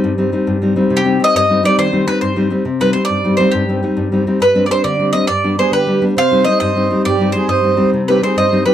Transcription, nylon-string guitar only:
\new Staff \with { instrumentName = "Nylon-string guitar" } { \time 6/8 \key c \minor \tempo 4. = 137 <g, g c' ees'>8 <g c' ees'>8 <g c' ees'>8 g,8 <g c' ees'>8 <g c' ees'>8 | c8 <g c' ees'>8 <g c' ees'>8 g,8 <g c' ees'>8 <g c' ees'>8 | ees8 <g c' ees'>8 <g c' ees'>8 g,8 <g c' ees'>8 <g c' ees'>8 | c8 <g c' ees'>8 <g c' ees'>8 g,8 <g c' ees'>8 <g c' ees'>8 |
g,8 <g c' ees'>8 <g c' ees'>8 g,8 <g c' ees'>8 <g c' ees'>8 | g,8 <g c' d'>8 <g c' d'>8 d8 <g c' d'>8 <g c' d'>8 | g,8 <g b d'>8 <g b d'>8 d8 <g b d'>8 <g b d'>8 | c8 <g c' ees'>8 <g c' ees'>8 g,8 <g c' ees'>8 <g c' ees'>8 |
g,8 <g c' ees'>8 <g c' ees'>8 g,8 <g c' ees'>8 <g c' ees'>8 | c8 <g c' ees'>8 <g c' ees'>8 g,8 <g c' ees'>8 <g c' ees'>8 | }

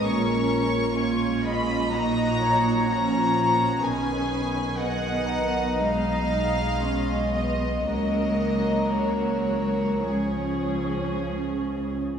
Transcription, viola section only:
\new Staff \with { instrumentName = "Viola section" } { \time 4/4 \key fis \major \tempo 4 = 60 << { cis'4 cis'4 dis'4 cis'8 cis'8~ | cis'4 b4 dis'4 cis'8 b8 | ais2 cis'2 | } \\ { gis4 gis4 fis4 eis4 | dis8 dis4. gis8 gis4. | fis2 eis2 | } >> }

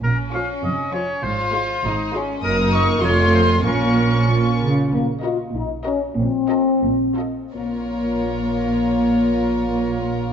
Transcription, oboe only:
\new Staff \with { instrumentName = "Oboe" } { \time 2/4 \key bes \minor \tempo 4 = 95 bes'8 f''8 ees''8 des''8 | c''4. r8 | bes'8 ees''8 des''8 c''8 | bes'4 r4 |
r2 | r2 | r2 | r2 | }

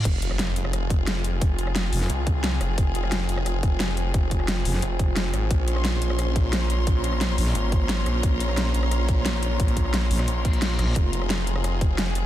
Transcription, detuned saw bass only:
\new Staff \with { instrumentName = "Detuned saw bass" } { \clef bass \time 4/4 \key f \minor \tempo 4 = 176 f,,4. f,,2~ f,,8 | r2 c,4. f,,8 | f,,4. f,,2~ f,,8 | r2 f,,4. aes,,8 |
bes,,4. bes,,2~ bes,,8 | bes,,4. r8 aes,,4. bes,,8 | bes,,4. bes,,2~ bes,,8 | bes,,4. r8 bes,,4. r8 |
f,,4. f,,2~ f,,8 | }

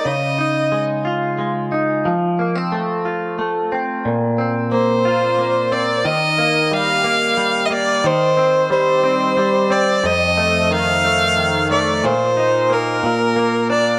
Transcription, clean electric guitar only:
\new Staff \with { instrumentName = "Clean electric guitar" } { \time 6/8 \key ees \major \tempo 4. = 60 des8 ees'8 aes8 f'8 aes8 ees'8 | f8 bes16 c'16 a8 f'8 a8 c'8 | bes,8 c'8 bes8 f'8 bes8 c'8 | ees8 bes8 g8 bes8 g8 bes8 |
ees8 c'8 g8 c'8 g8 c'8 | f,8 a8 ees8 a8 ees8 a8 | bes,8 ees'8 bes8 bes,8 bes8 d'8 | }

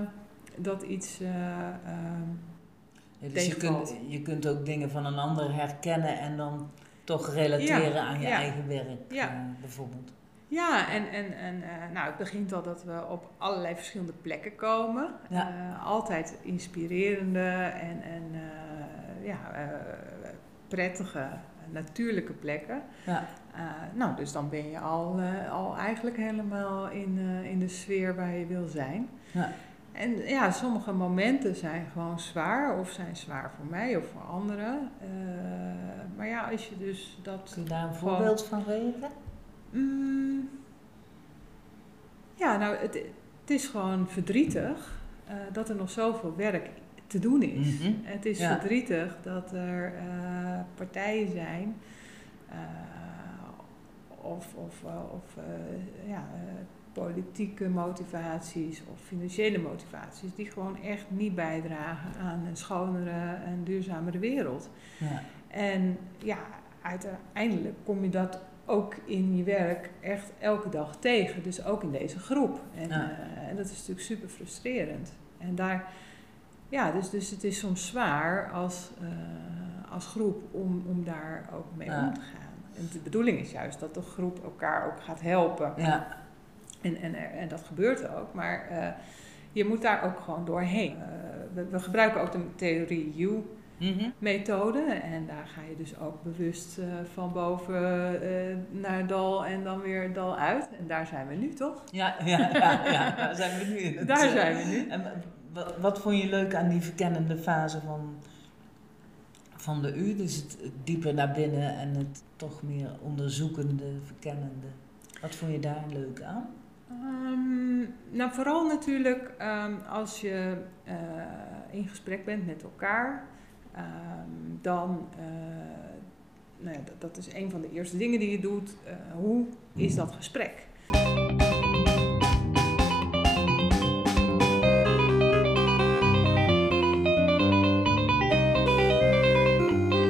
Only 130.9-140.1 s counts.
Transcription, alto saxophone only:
\new Staff \with { instrumentName = "Alto saxophone" } { \time 4/4 \key c \minor \tempo 4 = 130 r1 | r2. r8 b'8 | c''8 aes'8 g'8 aes'8 g'8 g'4 ees'8 | f'8 f'4 d'2 r8 |
ees'8. b'8. c''4~ c''16 f'8. g'8 | }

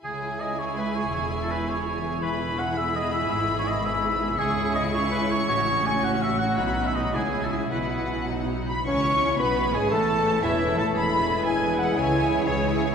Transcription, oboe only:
\new Staff \with { instrumentName = "Oboe" } { \time 6/8 \key cis \minor \tempo 4. = 111 gis'4 dis''8 cis''8 b'8 cis''8 | cis''8. a'16 b'8 cis''4. | b'4 fis''8 e''8 dis''8 e''8 | e''8. cis''16 dis''8 e''4. |
\key e \major gis'4 dis''8 cis''8 b'8 cis''8 | cis''4 gis''8 fis''8 e''8 fis''8 | fis''8. e''16 dis''8 gis'8. a'16 gis'8 | b'4. r4. |
cis''4. b'4 gis'8 | a'4. e'4 a'8 | gis'4. gis'4. | gis'4. gis'4. | }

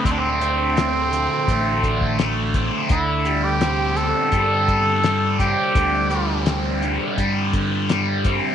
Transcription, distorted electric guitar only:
\new Staff \with { instrumentName = "Distorted electric guitar" } { \clef bass \time 4/4 \key c \lydian \tempo 4 = 84 <d a c'>8 a8 c'8 d8 a8 d8 a8 c'8 | d8 g8 c'8 d8 g8 d8 g8 c'8 | d8 g8 c'8 d8 g8 d8 g8 c'8 | }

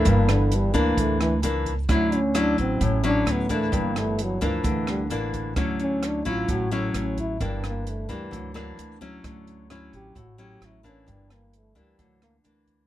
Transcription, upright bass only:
\new Staff \with { instrumentName = "Upright bass" } { \clef bass \time 4/4 \key g \lydian \tempo 4 = 131 g,,4. d,8 d,4 cis,4 | d,4. a,,8 a,,4 d,4 | g,,4. d,8 d,4 a,,4 | d,4. a,,8 a,,4 a,,4 |
g,,4. d,8 d,4 d,4 | d,4. a,,8 a,,4 a,,4 | g,,4. d,8 d,4 d,4 | }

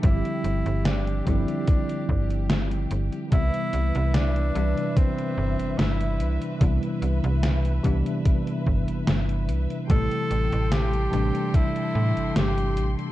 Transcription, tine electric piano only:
\new Staff \with { instrumentName = "Tine electric piano" } { \clef bass \time 4/4 \key c \major \tempo 4 = 73 <d f g c' g'>4. <d f g c' e'>2~ <d f g c' e'>8 | <c e g b e'>4. <c e g d' b'>2~ <c e g d' b'>8 | <c e g b e'>4. <c e g b d'>2~ <c e g b d'>8 | <c e g a e'>4. <c e g a d'>2~ <c e g a d'>8 | }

